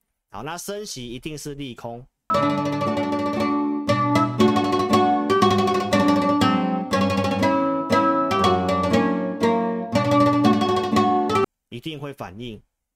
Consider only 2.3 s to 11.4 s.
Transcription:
2.34 D3 D4
2.43 D4
2.50 D4
2.58 D4
2.65 D4
2.72 D4
2.81 D4
2.85 A3 D4 F#4
2.97 D4
3.03 D4
3.12 D4
3.19 D4
3.26 D4
3.33 A3 D4 F#4
3.40 D4
3.87 B2 D4
4.15 E4
4.38 A3 B3 D4 F#4
4.48 F#4
4.56 F#4
4.64 F#4
4.72 F#4
4.79 F#4
4.89 A3 B3 D4 F#4
5.30 G4
5.41 G#2 F#4
5.51 F#4
5.58 F#4
5.67 F#4
5.74 F#4
5.80 F#4
5.91 F#3 G#3 C4 D4
6.00 D4
6.08 D4
6.16 D4
6.22 D4
6.29 D4
6.41 F#3 G#3 C4
6.91 G2 C#4
7.01 C#4
7.10 C#4
7.17 C#4
7.24 C#4
7.31 C#4
7.39 E3 B3 C#4 E4
7.90 E3 B3 C#4 E4
8.31 G4
8.39 F#2
8.44 F#4
8.69 D4
8.83 D4
8.90 F#3 A#3 C#4 E4
9.40 F#3 A#3 E4
9.92 B2 D4
10.05 D4
10.11 D4
10.20 D4
10.26 D4
10.33 D4
10.44 A3 B3 D4 F#4
10.53 F#4
10.61 F#4
10.69 F#4
10.76 F#4
10.83 F#4
10.91 A3 B3 D4
10.96 F#4
11.29 A4
11.35 G4

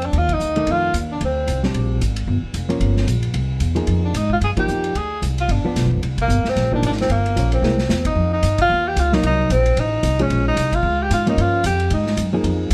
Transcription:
Already playing: F2
0.02 D4, ride
0.13 D#2, kick, ride
0.18 F4
0.29 kick, ride
0.34 D#4
0.40 D2, hi-hat pedal
0.56 D#3 A3 D4, ride
0.67 F2, kick, ride
0.72 F4
0.93 D#2, kick, hi-hat pedal, ride
1.12 D4
1.21 D2, kick, ride
1.25 C4
1.47 C2, kick, hi-hat pedal, ride
1.63 G3 C4 D4, snare
1.74 A#1, kick, ride
2.01 G#1, kick, hi-hat pedal, ride
2.16 ride
2.27 G1, kick
2.42 muted upright bass stroke
2.54 F1, kick, hi-hat pedal, ride
2.69 F3 A#3 C#4, ride
2.80 G1, kick, ride
2.97 snare
3.07 A#1, kick, hi-hat pedal, ride
3.23 ride
3.34 C2, kick, ride
3.60 E2, kick, hi-hat pedal, ride
3.75 F3 A#3 D#4 G#4, ride
3.87 F2, kick, ride
4.05 D4
4.14 G#2 D#4, kick, hi-hat pedal, ride
4.30 F4, kick
4.41 G2 G#4, kick, ride
4.56 F3 A#3 D#4 G4, muted upright bass stroke, kick, ride
4.68 F2, hi-hat pedal
4.84 ride
4.95 D2 G#4, kick, ride
5.22 C2, kick, hi-hat pedal, ride
5.38 F4, ride
5.48 G1 D4, kick, ride
5.64 F3 B3 D4, muted upright bass stroke
5.76 B1, kick, snare, hi-hat pedal, ride
5.84 G1
5.91 F1, kick
6.02 C2, kick, ride
6.18 A#3, kick, ride
6.28 G1, hi-hat pedal
6.44 muted upright bass stroke, snare
6.49 C4
6.56 A#1, kick, snare, ride
6.72 F3 A#3 D4 D#4, kick
6.82 G#1 D4, kick, hi-hat pedal, ride
6.92 snare
6.98 C4, snare, ride
7.09 G1 A#3, kick, ride
7.26 ride
7.36 A#1 F3 A#3 C#4, kick, hi-hat pedal, ride
7.52 C4, ride
7.62 C2 G#3 A#3 E4, snare
7.78 snare
7.89 E2, snare, hi-hat pedal
8.05 D#4, kick, ride
8.15 F2
8.33 D#4
8.43 G2, kick, hi-hat pedal, ride
8.58 F4, kick, ride
8.69 D#2
8.88 G4
8.96 C#2 F4, kick, hi-hat pedal, ride
9.12 F#3 A#3 D#4, snare
9.23 C2 D#4, kick, ride
9.50 A#1 C4, kick, hi-hat pedal, ride
9.66 ride
9.76 A1 D#4, kick, ride
10.03 C2, kick, hi-hat pedal, ride
10.19 F3 G#3 C#4, ride
10.30 A#1, kick, ride
10.48 D#4
10.56 C2, kick, hi-hat pedal, ride
10.73 F4, kick, ride
10.83 C#2
11.02 G4
11.10 G#2 F4, kick, hi-hat pedal, ride
11.27 F3 A#3 C#4 D#4, ride
11.37 G2 F4, kick, ride
11.64 F2 G4, kick, hi-hat pedal, ride
11.80 ride
11.90 G#2 D#4, kick, ride
12.07 snare
12.17 F#2, kick, hi-hat pedal, ride
12.33 F3 A#3 D#4 G#4
12.44 F2, kick, ride

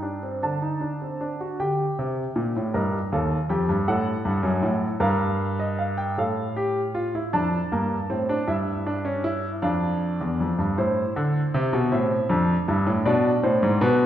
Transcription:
Already playing: G2 G5
0.03 D4
0.23 C4
0.43 D3 D4 A5
0.62 D#4
0.81 D4
1.02 C4
1.21 D4
1.41 F#4
1.60 D3 G4 G5
1.99 C3
2.36 A#2
2.56 A2
2.74 G2 A#4 D#5
3.12 D#2 A4 F5
3.49 F2 G4 G5
3.69 G2
3.88 A2 A4 F#5
4.25 G2
4.43 F#2
4.62 A2
5.00 G2 A#4 F5
5.59 D#5
5.79 F5
5.98 G5
6.17 A2 A4 F5
6.57 G4
6.95 F4
7.15 E4
7.33 F2 D4 A5
7.72 G2 A#3
8.10 A2 C4
8.29 D4
8.48 G2 E4 E5
8.86 D4
9.05 C#4
9.24 E4
9.62 F2 D4 F5
10.21 E2
10.40 F2
10.59 G2
10.78 A2 E4 C5
11.16 D3
11.54 C3
11.73 B2
11.92 A2 C4 E5
12.29 F2 D4
12.68 G2 E4
12.87 A2
13.05 B2 D4 D5
13.43 A2 C5
13.63 G#2
13.81 B2 B4

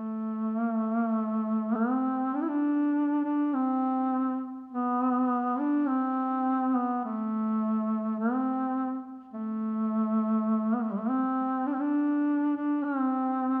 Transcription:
Already playing: A3
0.57 A#3
0.74 A3
0.93 A#3
1.10 A3
1.75 C4
2.34 D4
2.42 E4
2.48 D4
3.25 D4
3.54 C4
4.72 B3
5.59 D4
5.88 C4
6.75 B3
7.05 A3
8.20 C4
9.34 A3
10.74 B3
10.82 A3
10.91 G3
10.99 A3
11.09 C4
11.67 D4
11.74 C4
11.81 D4
12.57 D4
12.84 C4

